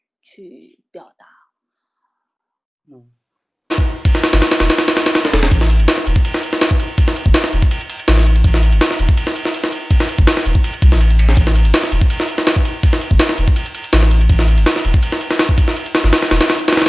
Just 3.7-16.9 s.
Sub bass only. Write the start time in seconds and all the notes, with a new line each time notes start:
4.33 G1
4.60 E1
5.33 E1
5.51 A1
5.79 G1
6.06 E1
7.26 G1
7.53 E1
8.08 A1
8.44 A1
8.72 G1
8.99 E1
10.18 G1
10.45 E1
10.82 C2
10.91 A1
11.37 A1
11.65 G1
11.92 E1
13.11 G1
13.38 E1
13.93 A1
14.30 A1
14.57 G1
14.85 E1
16.04 G1
16.31 E1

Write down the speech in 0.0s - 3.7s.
去表达。嗯